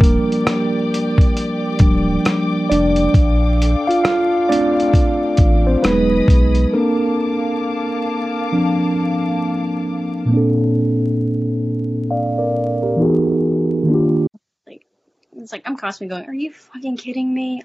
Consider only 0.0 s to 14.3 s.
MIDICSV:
0, 0, Header, 1, 5, 480
1, 0, Start_track
1, 0, Key_signature, -2, "major"
1, 0, Tempo, 895522
1, 1685, Time_signature, 4, 2, 24, 8
1, 7651, End_track
2, 0, Start_track
2, 0, Title_t, "String section"
2, 0, Program_c, 0, 48
2, 0, Note_on_c, 0, 67, 73
2, 0, Note_on_c, 0, 74, 69
2, 0, Note_on_c, 0, 79, 64
2, 0, Note_on_c, 0, 86, 82
2, 1668, Note_off_c, 0, 67, 0
2, 1668, Note_off_c, 0, 74, 0
2, 1679, Note_on_c, 0, 77, 67
2, 1681, Note_on_c, 0, 69, 72
2, 3105, Note_off_c, 0, 86, 0
2, 3106, Note_off_c, 0, 79, 0
2, 3108, Note_off_c, 0, 77, 0
2, 3109, Note_off_c, 0, 69, 0
2, 3128, Note_on_c, 0, 75, 70
2, 3128, Note_on_c, 0, 87, 82
2, 3129, Note_on_c, 0, 83, 65
2, 3131, Note_on_c, 0, 68, 72
2, 3602, Note_off_c, 0, 75, 0
2, 3602, Note_off_c, 0, 83, 0
2, 3602, Note_off_c, 0, 87, 0
2, 3603, Note_off_c, 0, 68, 0
2, 3606, Note_on_c, 0, 58, 72
2, 3606, Note_on_c, 0, 77, 68
2, 3606, Note_on_c, 0, 81, 66
2, 3608, Note_on_c, 0, 86, 75
2, 5506, Note_off_c, 0, 58, 0
2, 5506, Note_off_c, 0, 77, 0
2, 5506, Note_off_c, 0, 81, 0
2, 5507, Note_off_c, 0, 86, 0
2, 7651, End_track
3, 0, Start_track
3, 0, Title_t, "Tine electric piano"
3, 0, Program_c, 1, 4
3, 0, Control_c, 1, 64, 127
3, 0, Note_on_c, 1, 53, 55
3, 0, Note_on_c, 1, 55, 49
3, 0, Note_on_c, 1, 58, 71
3, 0, Note_on_c, 1, 62, 61
3, 0, Note_on_c, 1, 70, 91
3, 4, Note_off_c, 1, 70, 0
3, 4, Note_on_c, 1, 70, 78
3, 10, Note_off_c, 1, 58, 0
3, 10, Note_on_c, 1, 58, 61
3, 109, Note_off_c, 1, 53, 0
3, 111, Note_off_c, 1, 55, 0
3, 111, Note_off_c, 1, 62, 0
3, 463, Note_off_c, 1, 70, 0
3, 466, Note_off_c, 1, 58, 0
3, 963, Note_on_c, 1, 53, 45
3, 967, Note_on_c, 1, 55, 41
3, 969, Note_on_c, 1, 62, 53
3, 1183, Note_off_c, 1, 53, 0
3, 1185, Note_off_c, 1, 55, 0
3, 1185, Note_off_c, 1, 62, 0
3, 1445, Note_on_c, 1, 74, 97
3, 1454, Note_on_c, 1, 62, 83
3, 1693, Control_c, 1, 64, 0
3, 1782, Control_c, 1, 64, 127
3, 2056, Note_off_c, 1, 62, 0
3, 2077, Note_on_c, 1, 77, 97
3, 2084, Note_on_c, 1, 65, 73
3, 2092, Note_off_c, 1, 74, 0
3, 2157, Note_off_c, 1, 77, 0
3, 2162, Note_off_c, 1, 65, 0
3, 2163, Note_on_c, 1, 77, 104
3, 2169, Note_on_c, 1, 65, 81
3, 2388, Note_off_c, 1, 77, 0
3, 2390, Note_off_c, 1, 65, 0
3, 2406, Note_on_c, 1, 74, 106
3, 2408, Note_on_c, 1, 57, 55
3, 2410, Note_on_c, 1, 60, 53
3, 2414, Note_on_c, 1, 62, 78
3, 3017, Note_off_c, 1, 62, 0
3, 3038, Note_off_c, 1, 60, 0
3, 3038, Note_on_c, 1, 72, 80
3, 3044, Note_on_c, 1, 60, 63
3, 3053, Note_off_c, 1, 74, 0
3, 3105, Note_off_c, 1, 57, 0
3, 3122, Note_on_c, 1, 54, 52
3, 3124, Note_on_c, 1, 71, 90
3, 3125, Note_off_c, 1, 60, 0
3, 3126, Note_on_c, 1, 56, 51
3, 3130, Note_off_c, 1, 72, 0
3, 3130, Note_on_c, 1, 59, 66
3, 3130, Note_on_c, 1, 63, 60
3, 3132, Control_c, 1, 64, 0
3, 3236, Control_c, 1, 64, 127
3, 3464, Note_off_c, 1, 54, 0
3, 3466, Note_off_c, 1, 56, 0
3, 3468, Note_off_c, 1, 63, 0
3, 3586, Note_off_c, 1, 59, 0
3, 3607, Note_on_c, 1, 69, 52
3, 3610, Note_on_c, 1, 70, 77
3, 3612, Control_c, 1, 64, 0
3, 3612, Note_on_c, 1, 60, 48
3, 3615, Note_on_c, 1, 58, 59
3, 3615, Note_on_c, 1, 62, 59
3, 3619, Note_off_c, 1, 71, 0
3, 3715, Control_c, 1, 64, 127
3, 4565, Note_off_c, 1, 60, 0
3, 4566, Note_off_c, 1, 62, 0
3, 4568, Note_on_c, 1, 53, 49
3, 4571, Note_on_c, 1, 60, 44
3, 4572, Note_on_c, 1, 62, 53
3, 4785, Note_off_c, 1, 53, 0
3, 4787, Note_off_c, 1, 60, 0
3, 4787, Note_off_c, 1, 62, 0
3, 5026, Note_off_c, 1, 70, 0
3, 5029, Note_off_c, 1, 58, 0
3, 5496, Note_on_c, 1, 46, 67
3, 5505, Note_off_c, 1, 69, 0
3, 5512, Note_on_c, 1, 58, 58
3, 5526, Note_on_c, 1, 60, 56
3, 5531, Control_c, 1, 64, 0
3, 5541, Note_on_c, 1, 62, 61
3, 5558, Note_on_c, 1, 69, 74
3, 5625, Control_c, 1, 64, 127
3, 6247, Note_off_c, 1, 69, 0
3, 6488, Note_on_c, 1, 77, 56
3, 6491, Note_on_c, 1, 74, 51
3, 6628, Note_off_c, 1, 77, 0
3, 6629, Note_off_c, 1, 74, 0
3, 6636, Note_on_c, 1, 74, 62
3, 6639, Note_on_c, 1, 70, 50
3, 6863, Note_off_c, 1, 74, 0
3, 6864, Note_off_c, 1, 70, 0
3, 6875, Note_on_c, 1, 70, 58
3, 6878, Note_on_c, 1, 67, 45
3, 6929, Note_off_c, 1, 46, 0
3, 6937, Note_off_c, 1, 58, 0
3, 6944, Note_off_c, 1, 60, 0
3, 6949, Note_on_c, 1, 52, 66
3, 6952, Note_off_c, 1, 62, 0
3, 6958, Note_on_c, 1, 59, 62
3, 6964, Note_on_c, 1, 63, 60
3, 6972, Control_c, 1, 64, 0
3, 6974, Note_on_c, 1, 66, 62
3, 6979, Note_on_c, 1, 68, 74
3, 7071, Control_c, 1, 64, 127
3, 7102, Note_off_c, 1, 70, 0
3, 7104, Note_off_c, 1, 67, 0
3, 7413, Note_on_c, 1, 51, 64
3, 7427, Note_on_c, 1, 58, 62
3, 7437, Note_off_c, 1, 52, 0
3, 7442, Note_off_c, 1, 59, 0
3, 7443, Note_on_c, 1, 62, 60
3, 7444, Note_off_c, 1, 63, 0
3, 7450, Note_off_c, 1, 66, 0
3, 7451, Control_c, 1, 64, 0
3, 7452, Note_off_c, 1, 68, 0
3, 7458, Note_on_c, 1, 65, 57
3, 7473, Note_on_c, 1, 67, 77
3, 7532, Control_c, 1, 64, 127
3, 7651, Note_off_c, 1, 51, 0
3, 7651, Note_off_c, 1, 58, 0
3, 7651, Note_off_c, 1, 62, 0
3, 7651, Note_off_c, 1, 65, 0
3, 7651, Note_off_c, 1, 67, 0
3, 7651, End_track
4, 0, Start_track
4, 0, Title_t, "Sub bass"
4, 0, Program_c, 2, 38
4, 0, Note_on_c, 2, 27, 105
4, 93, Note_off_c, 2, 27, 0
4, 967, Note_on_c, 2, 26, 89
4, 1168, Note_off_c, 2, 26, 0
4, 1453, Note_on_c, 2, 29, 93
4, 1651, Note_off_c, 2, 29, 0
4, 1685, Note_on_c, 2, 34, 107
4, 2011, Note_off_c, 2, 34, 0
4, 2888, Note_on_c, 2, 33, 81
4, 3088, Note_off_c, 2, 33, 0
4, 3133, Note_on_c, 2, 28, 97
4, 3331, Note_off_c, 2, 28, 0
4, 3369, Note_on_c, 2, 35, 88
4, 3569, Note_off_c, 2, 35, 0
4, 7651, End_track
5, 0, Start_track
5, 0, Title_t, "Drums"
5, 4, Note_on_c, 9, 36, 92
5, 19, Note_on_c, 9, 42, 76
5, 58, Note_off_c, 9, 36, 0
5, 73, Note_off_c, 9, 42, 0
5, 172, Note_on_c, 9, 42, 33
5, 226, Note_off_c, 9, 42, 0
5, 251, Note_on_c, 9, 37, 107
5, 252, Note_on_c, 9, 42, 82
5, 304, Note_off_c, 9, 37, 0
5, 305, Note_off_c, 9, 42, 0
5, 504, Note_on_c, 9, 42, 77
5, 558, Note_off_c, 9, 42, 0
5, 632, Note_on_c, 9, 36, 83
5, 649, Note_on_c, 9, 42, 33
5, 686, Note_off_c, 9, 36, 0
5, 702, Note_off_c, 9, 42, 0
5, 733, Note_on_c, 9, 42, 72
5, 786, Note_off_c, 9, 42, 0
5, 959, Note_on_c, 9, 42, 67
5, 964, Note_on_c, 9, 36, 96
5, 1012, Note_off_c, 9, 42, 0
5, 1018, Note_off_c, 9, 36, 0
5, 1208, Note_on_c, 9, 42, 71
5, 1212, Note_on_c, 9, 37, 108
5, 1261, Note_off_c, 9, 42, 0
5, 1266, Note_off_c, 9, 37, 0
5, 1455, Note_on_c, 9, 42, 68
5, 1509, Note_off_c, 9, 42, 0
5, 1587, Note_on_c, 9, 42, 35
5, 1641, Note_off_c, 9, 42, 0
5, 1684, Note_on_c, 9, 36, 115
5, 1687, Note_on_c, 9, 42, 76
5, 1738, Note_off_c, 9, 36, 0
5, 1741, Note_off_c, 9, 42, 0
5, 1939, Note_on_c, 9, 42, 80
5, 1993, Note_off_c, 9, 42, 0
5, 2094, Note_on_c, 9, 42, 33
5, 2147, Note_off_c, 9, 42, 0
5, 2170, Note_on_c, 9, 37, 116
5, 2170, Note_on_c, 9, 42, 83
5, 2223, Note_off_c, 9, 37, 0
5, 2224, Note_off_c, 9, 42, 0
5, 2423, Note_on_c, 9, 42, 78
5, 2477, Note_off_c, 9, 42, 0
5, 2572, Note_on_c, 9, 42, 33
5, 2625, Note_off_c, 9, 42, 0
5, 2645, Note_on_c, 9, 36, 96
5, 2653, Note_on_c, 9, 42, 75
5, 2699, Note_off_c, 9, 36, 0
5, 2707, Note_off_c, 9, 42, 0
5, 2880, Note_on_c, 9, 42, 68
5, 2885, Note_on_c, 9, 36, 96
5, 2933, Note_off_c, 9, 42, 0
5, 2939, Note_off_c, 9, 36, 0
5, 3129, Note_on_c, 9, 42, 69
5, 3134, Note_on_c, 9, 37, 103
5, 3183, Note_off_c, 9, 42, 0
5, 3187, Note_off_c, 9, 37, 0
5, 3366, Note_on_c, 9, 36, 93
5, 3376, Note_on_c, 9, 42, 70
5, 3419, Note_off_c, 9, 36, 0
5, 3430, Note_off_c, 9, 42, 0
5, 3509, Note_on_c, 9, 42, 34
5, 3563, Note_off_c, 9, 42, 0
5, 7651, End_track
0, 0, End_of_file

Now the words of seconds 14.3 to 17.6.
Like It's like I'm constantly going, "Are you fucking kidding me?